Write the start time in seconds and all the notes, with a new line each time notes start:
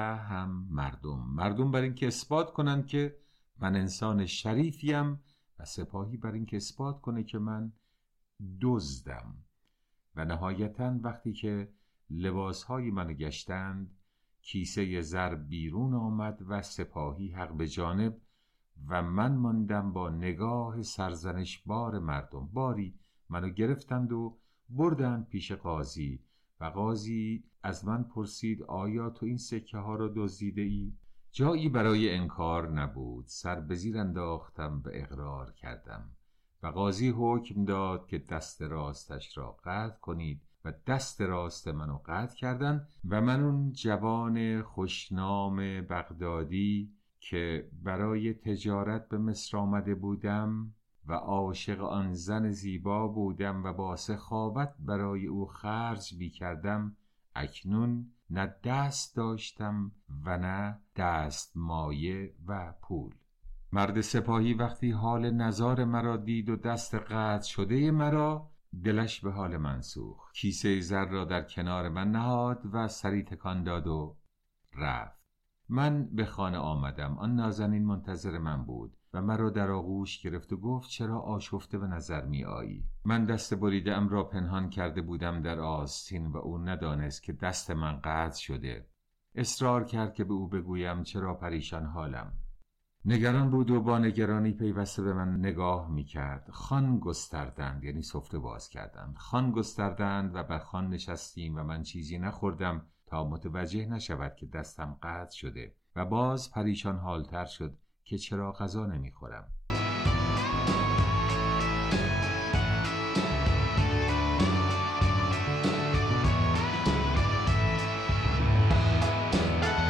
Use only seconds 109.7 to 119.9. Already playing: E5
109.75 E2 B2 E3 G#3 B3 E4, closed hi-hat
110.05 G#1 E2 B2 E3 G#3 B3 E4 D5, kick, closed hi-hat
110.37 E2 B2 E3 G#3 B3 E4 C#5, closed hi-hat
110.52 G#1
110.67 E2 B2 E3 G#3 B3 E4, snare, closed hi-hat, tambourine
110.98 A1 A2 E3 A3 C#4 E4, kick, closed hi-hat
111.30 A2 E3 A3 C#4 E4 C#5, closed hi-hat
111.60 A2 E3 A3 C#4 E4 E5, closed hi-hat
111.91 F#1 A2 E3 A3 C#4 E4 G#5, snare, closed hi-hat, tambourine
112.22 A2 E3 A3 C#4 E4, closed hi-hat
112.53 A1 A2 E3 A3 C#4 E4 F#5, kick, closed hi-hat
112.84 A2 E3 A3 C#4 E4 E5, closed hi-hat
113.14 A2 E3 A3 C#4 E4, snare, closed hi-hat, tambourine
113.31 C#2
113.46 A2 E3 A3 C#4 E4, kick, closed hi-hat
113.77 D2 D3 A3 D4 F#4 A4, kick, closed hi-hat
114.08 D3 A3 D4 F#4 B4, closed hi-hat
114.39 F#2 D3 A3 D4 F#4 D5, snare, closed hi-hat, tambourine
114.70 D3 A3 D4 F#4, closed hi-hat
115.01 F#2 D3 A3 D4 F#4 D5, kick, closed hi-hat
115.31 D3 A3 D4 F#4 E5, closed hi-hat
115.47 D3
115.62 D3 A3 D4 F#4, snare, closed hi-hat, tambourine
115.93 D3 A3 D4 F#4 D5, kick, closed hi-hat
116.10 B2
116.24 E2 B2 E3 G#3 B3 E4 C#5, kick, closed hi-hat
116.54 E2 B2 E3 G#3 B3 E4 B4, closed hi-hat
116.72 snare
116.85 C#2 E2 B2 E3 G#3 B3 E4, snare, closed hi-hat, tambourine
117.16 E2 B2 E3 G#3 B3 E4 D5, kick, closed hi-hat
117.46 A1 A2 E3 A3 C#4 E4 E5, kick, closed hi-hat
117.78 A2 E3 A3 C#4 E4, closed hi-hat
118.09 A2 E3 A3 C#4 E4, kick
118.24 C#2, mid tom
118.40 A2 E3 A3 C#4 E4, mid tom
118.55 floor tom
118.70 E2 B2 E3 G#3 B3 E4 G#4 B4 E5 G#5, kick, crash
119.01 E2 B2 E3 G#3 B3 E4 G#4 B4 E5, closed hi-hat
119.32 E2 B2 E3 G#3 B3 E4 G#4 B4 E5, snare, closed hi-hat, tambourine
119.62 E2 B2 E3 G#3 B3 E4 G#4 A4 B4 E5 F#5, closed hi-hat
119.78 E2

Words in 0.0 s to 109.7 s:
هم مردم. مردم بر اینکه اثبات کنند که من انسان شریفیم و سپاهی بر اینکه اثبات کنه که من دزدم. و نهایتا وقتی که لباسهایی منو گشتند کیسه زر بیرون آمد و سپاهی حق به جانب و من ماندم با نگاه سرزنش بار مردم. باری منو گرفتند و بردند پیش قاضی. و قاضی از من پرسید آیا تو این سکه ها را دزدیده ای؟ جایی برای انکار نبود سر به زیر انداختم و اقرار کردم و قاضی حکم داد که دست راستش را قطع کنید و دست راست منو قطع کردن و من اون جوان خوشنام بغدادی که برای تجارت به مصر آمده بودم و عاشق آن زن زیبا بودم و با سخاوت برای او خرج می کردم اکنون نه دست داشتم و نه دست مایه و پول. مرد سپاهی وقتی حال نظار مرا دید و دست قطع شده مرا دلش به حال من سوخت. کیسه زر را در کنار من نهاد و سری تکان داد و رفت. من به خانه آمدم. آن نازنین منتظر من بود. و مرا در آغوش گرفت و گفت چرا آشفته به نظر می آیی من دست بریده ام را پنهان کرده بودم در آستین و او ندانست که دست من قطع شده. اصرار کرد که به او بگویم چرا پریشان حالم؟ نگران بود و با نگرانی پیوسته به من نگاه می کرد خان گستردند یعنی سفره باز کردند. خان گستردند و بر خان نشستیم و من چیزی نخوردم تا متوجه نشود که دستم قطع شده و باز پریشان حالتر شد. که چرا غذا نمی‌خورم.